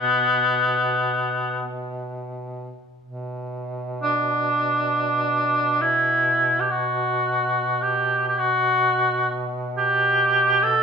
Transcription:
Already playing: duduk B2, cor anglais B3
3.03 duduk B2
4.03 cor anglais D4
5.81 cor anglais E4
6.60 cor anglais G4
6.70 cor anglais F#4
7.82 cor anglais G4
8.29 cor anglais G4
8.38 cor anglais F#4
9.78 cor anglais G4
10.63 cor anglais A4

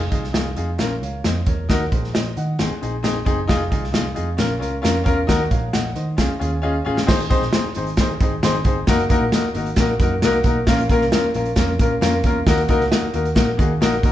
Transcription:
0.10 picked electric bass C2, grand piano D#4 F4 G#4, kick, closed hi-hat
0.24 snare
0.33 picked electric bass C2, grand piano D#4 F4 G#4, snare, closed hi-hat
0.56 picked electric bass F2, grand piano D#4 F4 G#4, closed hi-hat
0.78 picked electric bass A#1, grand piano C#4 F4 A#4, snare, closed hi-hat
1.02 picked electric bass C#2, grand piano C#5 F5, closed hi-hat
1.24 picked electric bass F2, grand piano C5 D#5, snare, closed hi-hat
1.46 picked electric bass E2, grand piano A#4 C#5, kick, closed hi-hat
1.69 picked electric bass D#2, grand piano D#4 F#4 A#4, kick, snare, closed hi-hat
1.92 picked electric bass A#1, grand piano G#4 C5, kick, closed hi-hat
2.04 snare
2.14 picked electric bass A#1, grand piano C5 D#5, snare, closed hi-hat
2.37 picked electric bass D#3, grand piano D#5 F#5, closed hi-hat
2.59 picked electric bass G#1, grand piano C4 D#4 G#4, snare, closed hi-hat
2.71 muted picked electric bass stroke
2.81 picked electric bass A#1, grand piano C4 D#4 G#4, closed hi-hat
3.03 grand piano C4 D#4 G#4, snare, closed hi-hat
3.25 picked electric bass F#1, grand piano C4 D#4 G#4, kick, closed hi-hat
3.47 picked electric bass F1, grand piano D#4 F4 G#4, kick, snare, closed hi-hat
3.70 picked electric bass C2, grand piano D#4 F4 G#4, kick, closed hi-hat
3.84 snare
3.92 picked electric bass C2, grand piano D#4 F4 G#4, snare, closed hi-hat
4.14 picked electric bass F2, grand piano D#4 F4 G#4, closed hi-hat
4.37 picked electric bass A#1, grand piano C#4 F4 A#4, snare, closed hi-hat
4.59 picked electric bass C#2, grand piano C#4 F4 A#4, closed hi-hat
4.82 picked electric bass F2, grand piano C#4 F4 A#4, snare, closed hi-hat
5.04 picked electric bass E2, grand piano C#4 F4 A#4, kick, closed hi-hat
5.27 picked electric bass D#2, grand piano D#4 F#4 A#4, kick, snare, closed hi-hat
5.51 picked electric bass A#1, grand piano C#5 F5, kick, closed hi-hat
5.73 picked electric bass A#1, grand piano D#5 F#5, snare, closed hi-hat
5.95 picked electric bass D#3, grand piano C5 D#5, closed hi-hat
6.17 picked electric bass C#2, grand piano C#4 F4 G#4, kick, snare, closed hi-hat
6.30 muted picked electric bass stroke
6.39 picked electric bass D#2, grand piano C#4 F4 G#4 G#5, closed hi-hat
6.62 grand piano C#4 F4 G#4 D#5
6.85 picked electric bass A1, grand piano C#4 F4 G#4
6.97 snare
7.06 picked electric bass G#1, grand piano C4 D#4 G#4 C5, kick, snare, crash
7.20 closed hi-hat
7.29 grand piano C4 D#4 G#4 C5, kick, closed hi-hat
7.42 picked electric bass A#1, snare
7.53 grand piano C4 D#4 G#4 C5, snare, closed hi-hat
7.65 muted picked electric bass stroke
7.75 picked electric bass G#1, grand piano C4 D#4 G#4 C5, closed hi-hat
7.87 closed hi-hat
7.97 grand piano C4 D#4 G#4 C5, kick, snare, closed hi-hat
8.21 picked electric bass G#1, grand piano C4 D#4 G#4 C5, kick, closed hi-hat
8.43 picked electric bass G#1, grand piano C4 D#4 G#4 C5, snare, closed hi-hat
8.64 picked electric bass G1, grand piano C4 D#4 G#4 C5, kick, closed hi-hat
8.87 picked electric bass F#1, grand piano A#3 D#4 F#4 A#4, kick, snare, closed hi-hat
8.99 closed hi-hat
9.09 grand piano A#3 D#4 F#4 A#4, kick, closed hi-hat
9.21 picked electric bass A#1
9.32 grand piano A#3 D#4 F#4 A#4, snare, closed hi-hat
9.44 muted picked electric bass stroke
9.55 picked electric bass G#1, grand piano A#3 D#4 F#4 A#4, closed hi-hat
9.66 closed hi-hat
9.76 picked electric bass A#1, grand piano A#3 D#4 F#4, kick, snare, closed hi-hat
9.80 grand piano A#4
10.00 picked electric bass F#2, grand piano A#3 D#4 F#4 A#4, kick, closed hi-hat
10.22 picked electric bass C2, grand piano A#3 D#4 F#4 A#4 F#5, snare, closed hi-hat
10.44 picked electric bass B1, grand piano A#3 D#4 F#4 A#4 A#5, kick, closed hi-hat
10.67 picked electric bass A#1, grand piano A#3 C#4 F4 A#4, kick, snare, closed hi-hat
10.79 closed hi-hat
10.89 grand piano A#3 C#4 F4 A#4, kick, closed hi-hat
11.02 picked electric bass C2, snare
11.12 grand piano A#3 C#4 F4 A#4, snare, closed hi-hat
11.24 muted picked electric bass stroke
11.34 picked electric bass A#1, grand piano A#3 C#4 F4 A#4, closed hi-hat
11.46 closed hi-hat
11.56 picked electric bass F2, grand piano A#3 C#4 F4 A#4, kick, snare, closed hi-hat
11.79 picked electric bass A#2, grand piano A#3 C#4 F4 A#4, kick, closed hi-hat
12.01 picked electric bass F2, grand piano A#3 C#4 F4 A#4, snare, closed hi-hat
12.24 picked electric bass E2, grand piano A#3 C#4 F4 A#4, kick, closed hi-hat
12.46 picked electric bass D#2, grand piano A#3 D#4 F#4 A#4, kick, snare, closed hi-hat
12.58 closed hi-hat
12.68 grand piano A#3 D#4 F#4 A#4, kick, closed hi-hat
12.80 picked electric bass C#2, snare
12.91 grand piano A#3 D#4 F#4 A#4, snare, closed hi-hat
13.03 muted picked electric bass stroke
13.13 picked electric bass D#2, grand piano A#3 D#4 F#4 A#4, closed hi-hat
13.25 closed hi-hat
13.35 picked electric bass A#1, grand piano A#3 D#4 F#4 A#4, kick, snare, closed hi-hat
13.57 picked electric bass D#3, grand piano A#3 D#4 F#4 G#4, kick, closed hi-hat
13.81 picked electric bass A#1, grand piano A#3 D#4 F#4 A#4, snare, closed hi-hat
14.03 picked electric bass A1, grand piano A#3 D#4 F#4 A#4, kick, closed hi-hat

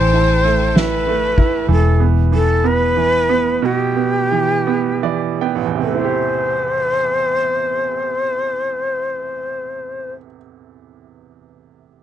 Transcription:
Already playing: fingered electric bass A1, upright piano E3 A3 E4, string section A4 G5 A5, shakuhachi C5
0.13 upright piano E4
0.45 upright piano A3, snare
0.75 upright piano E4, shakuhachi B4, snare, ride
1.07 upright piano A3, ride
1.38 upright piano E4, kick, ride
1.68 fingered electric bass E1, upright piano E3, shakuhachi A4
2.00 upright piano B3
2.32 upright piano E3, shakuhachi A4
2.64 upright piano B3, shakuhachi B4
2.96 upright piano E3
3.29 upright piano B3
3.62 upright piano B2, shakuhachi G4
3.97 upright piano B3
4.31 upright piano E3
4.67 upright piano B3
5.03 upright piano E3 D5
5.41 upright piano B3 G5
5.55 upright piano A1
5.65 upright piano E2
5.75 upright piano C3
5.82 upright piano A3, shakuhachi B4
5.94 upright piano E4, shakuhachi C5
6.04 upright piano G4

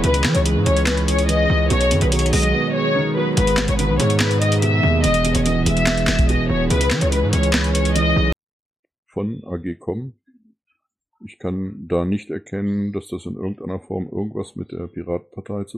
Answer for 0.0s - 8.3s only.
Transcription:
Already playing: analog synth pad E3
0.04 808-style bass C#2, grand piano C#3, analog synth pad C#4 G#4, violin section B4, closed hi-hat
0.14 closed hi-hat
0.24 808-style bass E3, grand piano E3, snare, clap, closed hi-hat
0.35 808-style bass C#2, violin section C#5, closed hi-hat
0.45 grand piano G#3, violin section B4, closed hi-hat
0.56 808-style bass G#2
0.66 808-style bass C#2, grand piano C#4, violin section C#5, closed hi-hat
0.77 closed hi-hat
0.86 violin section B4, snare, clap, closed hi-hat
0.97 closed hi-hat
1.08 violin section C#5, closed hi-hat
1.19 closed hi-hat
1.28 grand piano E3, violin section D#5, closed hi-hat
1.49 808-style bass C#2, grand piano G#3
1.70 808-style bass B1, grand piano B2, analog synth pad D#3 B3, violin section C#5, closed hi-hat
1.81 closed hi-hat
1.91 808-style bass F#2, grand piano D#3, closed hi-hat
2.01 808-style bass B1, violin section B4, closed hi-hat
2.12 grand piano F#3, violin section C#5, closed hi-hat
2.19 closed hi-hat
2.26 closed hi-hat
2.33 808-style bass B1, grand piano G#3, violin section D#5, open hi-hat
2.43 closed hi-hat
2.54 grand piano B3
2.74 violin section C#5
2.95 grand piano D#3
3.16 grand piano F#3, violin section B4
3.37 808-style bass G#1, grand piano G#2, violin section B4, closed hi-hat
3.47 closed hi-hat
3.57 grand piano B2, snare, clap, closed hi-hat
3.68 808-style bass G#1, violin section C#5, closed hi-hat
3.79 grand piano D#3, violin section B4, closed hi-hat
3.89 808-style bass B1
3.99 808-style bass G#2, grand piano G#3, violin section C#5, closed hi-hat
4.10 closed hi-hat
4.20 grand piano B3, violin section B4, snare, clap, closed hi-hat
4.31 closed hi-hat
4.42 violin section D#5, closed hi-hat
4.52 closed hi-hat
4.62 grand piano B2, violin section E5, closed hi-hat
4.83 808-style bass D#2, grand piano D#3
5.04 808-style bass E1, grand piano E2, analog synth pad E3, violin section D#5, closed hi-hat
5.14 closed hi-hat
5.25 grand piano B2, closed hi-hat
5.35 808-style bass E1, violin section C#5, closed hi-hat
5.45 grand piano E3, violin section D#5, closed hi-hat
5.56 808-style bass D#1
5.66 808-style bass E1, grand piano G#3, violin section E5, closed hi-hat
5.77 closed hi-hat
5.86 grand piano B3, snare, clap, closed hi-hat
5.98 closed hi-hat
6.07 808-style bass E1, violin section E5, snare, clap, closed hi-hat
6.18 kick, closed hi-hat
6.29 grand piano B2, violin section D#5, closed hi-hat
6.50 808-style bass E1, grand piano E3, violin section C#5
6.70 808-style bass C#2, grand piano C#3, analog synth pad E3 C#4, violin section B4, closed hi-hat
6.81 closed hi-hat
6.91 808-style bass E3, grand piano E3, snare, clap, closed hi-hat
7.01 808-style bass C#2, violin section C#5, closed hi-hat
7.12 grand piano G#3, violin section B4, closed hi-hat
7.23 808-style bass G#2
7.33 808-style bass C#2, grand piano C#4, violin section C#5, closed hi-hat
7.43 closed hi-hat
7.53 violin section B4, snare, clap, closed hi-hat
7.64 closed hi-hat
7.75 violin section C#5, closed hi-hat
7.85 closed hi-hat
7.95 grand piano E3, violin section D#5, closed hi-hat
8.16 808-style bass B1, grand piano G#3

